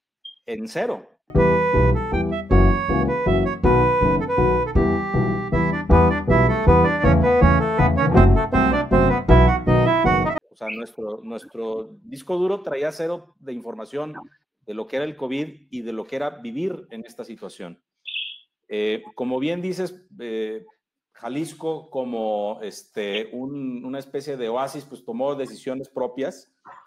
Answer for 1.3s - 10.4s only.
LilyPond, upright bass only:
\new Staff \with { instrumentName = "Upright bass" } { \clef bass \time 3/4 \key e \minor \tempo 4 = 159 e,8 r8 b,,8 r8 e,8 r8 | fis,,8 r8 cis,8 r8 fis,,8 r8 | b,,8 r8 fis,,8 r8 b,,8 r8 | e,8 r8 b,,8 r8 e,8 r8 |
e,8 r8 b,,8 r8 e,8 r8 | e,8 r8 e,8 r8 e,8 r8 | fis,,8 r8 c,8 r8 fis,,8 r8 | b,,8 r8 b,,8 r8 fis,,8 r8 | }